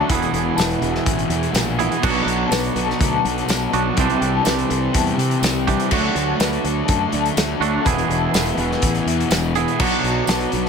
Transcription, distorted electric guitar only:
0.09 0.57 E2 loud
0.09 0.58 B2 loud
0.09 0.60 E3 loud
0.58 1.06 E2 medium
0.58 0.83 B2 medium
0.58 0.81 E3 medium
0.82 1.06 B2 medium
0.82 1.07 E3 medium
1.07 1.55 E2 medium
1.07 1.33 B2 medium
1.07 1.31 E3 medium
1.32 1.81 B2 medium
1.32 1.80 E3 medium
1.81 2.03 B2 medium
1.81 2.03 E3 medium
2.05 2.53 B2 loud
2.05 2.54 F#3 loud
2.05 2.55 B3 loud
2.54 3.01 B2 medium
2.54 2.78 F#3 medium
2.54 2.76 B3 medium
2.78 3.02 F#3 medium
2.78 3.03 B3 medium
3.02 3.50 B2 medium
3.02 3.26 F#3 medium
3.02 3.24 B3 medium
3.25 3.75 F#3 medium
3.25 3.72 B3 medium
3.73 3.98 F#3 medium
3.73 3.96 B3 medium
3.97 4.45 C3 medium
3.97 4.46 G3 loud
3.97 4.47 C4 loud
4.46 4.92 C3 medium
4.46 4.72 G3 medium
4.46 4.69 C4 medium
4.70 4.94 G3 medium
4.70 4.94 C4 medium
4.93 5.42 C3 medium
4.93 5.20 G3 medium
4.93 5.18 C4 medium
5.19 5.69 G3 medium
5.19 5.66 C4 medium
5.68 5.91 G3 medium
5.68 5.90 C4 medium
5.90 6.40 D3 medium
5.90 6.41 A3 loud
5.90 6.41 D4 loud
6.41 6.88 D3 medium
6.41 6.65 A3 medium
6.41 6.63 D4 loud
6.64 6.89 A3 medium
6.64 6.89 D4 medium
6.89 7.37 D3 medium
6.89 7.14 A3 medium
6.89 7.13 D4 medium
7.14 7.64 A3 medium
7.14 7.62 D4 medium
7.63 7.86 A3 medium
7.63 7.85 D4 medium
7.86 8.34 E2 loud
7.86 8.35 B2 loud
7.86 8.36 E3 loud
8.35 8.81 E2 medium
8.35 8.61 B2 medium
8.35 8.58 E3 medium
8.60 8.82 B2 medium
8.60 8.83 E3 medium
8.82 9.31 E2 medium
8.82 9.08 B2 medium
8.82 9.06 E3 medium
9.07 9.56 B2 medium
9.07 9.54 E3 medium
9.56 9.78 B2 medium
9.56 9.78 E3 medium
9.79 10.27 B2 loud
9.79 10.29 F#3 loud
9.79 10.30 B3 loud
10.29 10.68 B2 medium
10.29 10.55 F#3 medium
10.29 10.52 B3 medium
10.54 10.68 F#3 medium
10.54 10.68 B3 medium

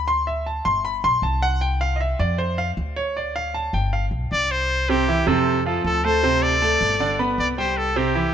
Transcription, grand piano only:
0.08 0.26 C6 loud
0.27 0.46 E5 medium
0.46 0.65 A5 medium
0.65 0.84 C6 loud
0.85 1.03 B5 medium
1.04 1.23 C6 loud
1.23 1.42 A5 medium
1.42 1.61 F#5 loud
1.61 1.80 G5 medium
1.81 1.99 F5 loud
1.96 1.99 D#5 medium
2.01 2.19 E5 medium
2.20 2.38 D5 medium
2.38 2.57 C5 medium
2.58 2.70 F5 loud
2.96 3.15 C#5 medium
3.17 3.35 D5 medium
3.36 3.54 F5 loud
3.54 3.73 A5 medium
3.74 3.92 G5 medium
3.93 4.04 F5 medium
4.89 5.05 C3 medium
4.89 5.05 C4 medium
4.89 5.05 C5 medium
5.08 5.24 E3 medium
5.08 5.24 E4 medium
5.08 5.24 E5 medium
5.27 5.58 C3 medium
5.27 5.59 C4 medium
5.27 5.59 C5 medium
5.66 5.97 F3 medium
5.66 5.98 F4 medium
5.66 5.98 F5 medium
6.04 6.20 A3 medium
6.04 6.20 A4 medium
6.04 6.20 A5 medium
6.23 6.55 C3 medium
6.23 6.55 C4 medium
6.23 6.55 C5 medium
6.62 6.93 A3 medium
6.62 6.94 A4 medium
6.62 6.94 A5 medium
7.00 7.16 D3 medium
7.00 7.16 D4 medium
7.00 7.16 D5 medium
7.19 7.51 B3 medium
7.19 7.51 B4 medium
7.19 7.51 B5 medium
7.58 7.89 G3 medium
7.58 7.90 G4 medium
7.58 7.90 G5 medium
7.96 8.12 C3 medium
7.96 8.12 C4 medium
7.96 8.12 C5 medium
8.15 8.31 E3 medium
8.15 8.31 E4 medium
8.15 8.31 E5 medium

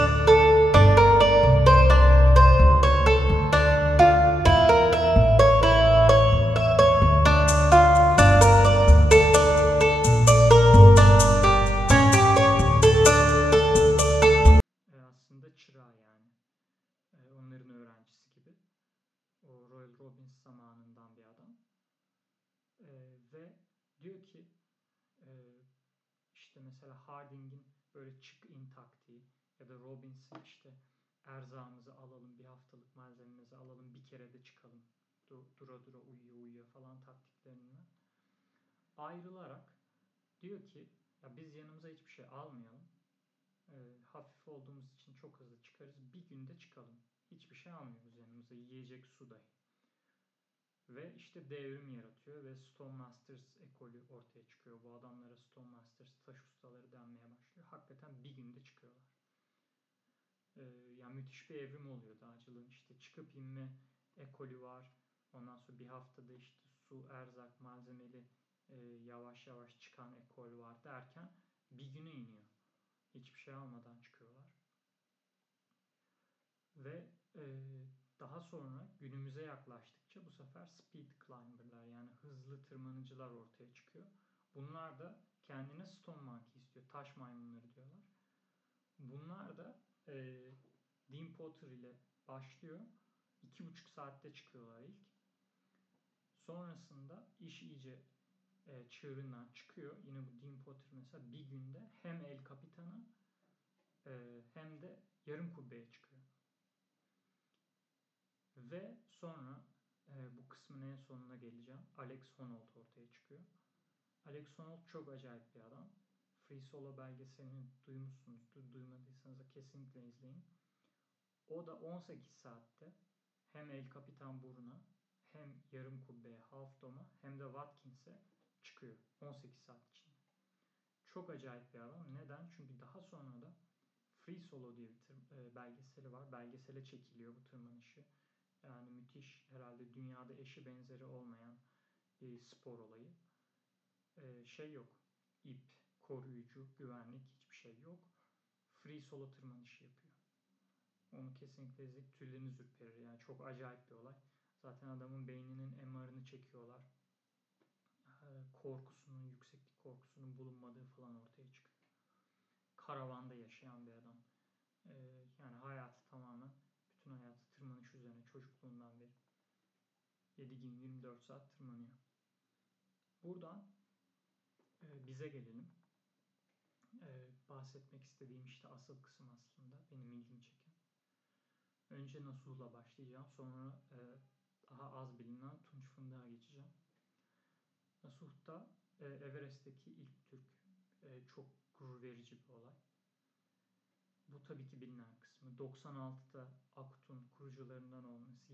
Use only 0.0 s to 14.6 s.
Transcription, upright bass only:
0.00 0.67 D2 medium
0.74 1.40 G1 medium
1.43 2.53 C2 loud
2.59 3.25 C#2 medium
3.30 4.40 D2 medium
4.46 5.12 E2 medium
5.16 6.26 A1 medium
6.32 6.98 E2 medium
7.02 8.12 D2 medium
8.18 8.84 G1 medium
8.88 9.98 D2 medium
10.05 10.70 A#1 medium
10.74 11.84 G1 loud
11.90 12.56 A1 medium
12.59 13.69 D2 medium
13.75 14.41 D2 medium
14.45 14.60 D2 medium

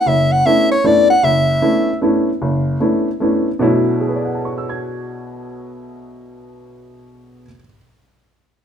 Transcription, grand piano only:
0.06 0.40 F#1 medium
0.45 0.72 A3 medium
0.45 0.72 B3 soft
0.45 0.72 C#4 soft
0.45 0.72 D4 soft
0.45 0.73 E4 medium
0.84 1.11 A3 medium
0.84 1.11 B3 soft
0.84 1.11 C#4 soft
0.84 1.11 D4 soft
0.84 1.11 E4 medium
1.23 1.57 F#1 medium
1.62 1.89 A3 medium
1.62 1.89 B3 soft
1.62 1.89 C#4 soft
1.62 1.90 D4 soft
1.62 1.89 E4 medium
2.01 2.29 A3 soft
2.01 2.29 B3 soft
2.01 2.29 C#4 soft
2.01 2.29 D4 soft
2.01 2.29 E4 medium
2.42 2.75 F#1 medium
2.80 3.07 A3 soft
2.80 3.07 B3 soft
2.80 3.08 C#4 soft
2.80 3.08 D4 soft
2.80 3.08 E4 medium
3.20 3.47 A3 soft
3.20 3.48 B3 soft
3.20 3.48 C#4 soft
3.20 3.48 D4 soft
3.20 3.48 E4 medium
3.59 7.45 B2 medium
3.59 7.45 F#3 medium
3.59 7.45 A3 medium
3.59 7.46 D4 medium
3.59 7.46 E4 medium
3.59 7.46 C#5 medium
4.01 7.42 G#4 soft
4.08 7.46 B4 soft
4.16 7.50 D5 soft
4.25 7.54 F#5 soft
4.35 7.59 A5 soft
4.45 7.64 C#6 soft
4.58 7.70 E6 soft
4.69 7.76 G#6 soft

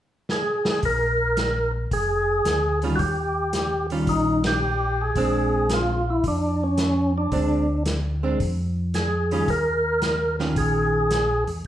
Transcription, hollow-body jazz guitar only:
2.83 2.98 D#3 medium
2.83 2.98 G3 medium
2.83 2.98 C#4 medium
2.83 2.99 F4 medium
3.91 4.59 D#3 medium
3.91 4.59 G3 medium
3.91 4.59 C#4 medium
3.91 4.59 F4 medium
5.17 6.00 G#3 medium
5.17 6.00 C4 medium
5.17 6.00 D4 medium
7.32 7.65 G#3 medium
7.32 7.66 C4 medium
7.32 7.66 D4 medium
8.23 8.38 G#3 medium
8.23 8.39 C4 medium
8.23 8.39 D4 medium
9.32 9.47 D#3 medium
9.32 9.47 G3 medium
9.32 9.47 C#4 medium
9.32 9.47 F4 medium
10.40 11.07 D#3 medium
10.40 11.08 C#4 medium
10.40 11.08 F4 medium

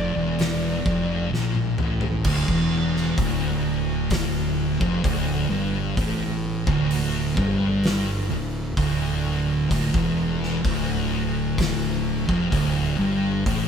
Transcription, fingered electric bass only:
0.00 0.14 F1 medium
0.15 0.81 E1 medium
0.86 1.29 F1 medium
1.32 1.75 A#1 medium
1.78 2.21 A1 medium
2.25 2.46 D1 loud
2.48 3.14 E1 loud
3.17 4.76 D1 loud
4.81 5.02 F1 medium
5.04 5.47 D1 loud
5.50 5.93 G1 loud
5.97 6.63 A1 loud
6.67 7.33 D1 loud
7.37 8.26 G1 loud
8.30 8.74 D1 medium
8.77 9.67 D1 medium
9.70 9.92 D1 loud
9.94 10.61 E1 loud
10.65 12.25 D1 loud
12.29 12.51 F1 medium
12.52 12.96 D1 loud
12.99 13.43 G1 loud
13.46 13.68 A1 medium

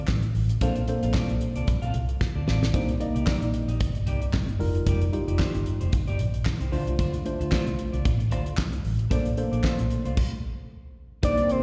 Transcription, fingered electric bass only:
0.09 0.30 A1 medium
0.35 0.56 A1 medium
0.61 0.82 A#1 loud
1.03 1.12 A#1 loud
1.29 1.39 A#1 medium
1.56 1.65 C2 medium
1.68 1.89 A#1 medium
1.94 2.15 C2 medium
2.36 2.45 D2 medium
2.47 2.59 A1 medium
2.62 2.71 A#1 medium
2.74 2.95 C2 loud
3.15 3.25 C2 medium
3.42 3.51 A#1 medium
3.68 3.78 A#1 medium
3.81 4.01 G1 medium
4.07 4.28 C2 medium
4.34 4.54 G1 medium
4.60 4.81 F1 loud
4.86 5.07 F1 loud
5.28 5.37 F1 loud
5.55 5.64 G1 medium
5.81 5.90 F1 medium
5.93 6.14 G1 loud
6.19 6.40 A#1 medium
6.60 6.70 C2 medium
6.72 6.84 D2 medium
6.87 6.96 C2 medium
6.99 7.20 D2 loud
7.40 7.50 D2 medium
7.67 7.76 C2 medium
7.93 8.03 C2 medium
8.05 8.32 A1 loud
8.32 8.53 D2 medium
8.58 8.79 C2 loud
8.84 9.06 A1 medium
9.11 9.32 A#1 loud
9.52 9.62 A#1 medium
9.79 9.88 A#1 medium
10.06 10.15 C2 medium
11.23 11.35 C2 loud

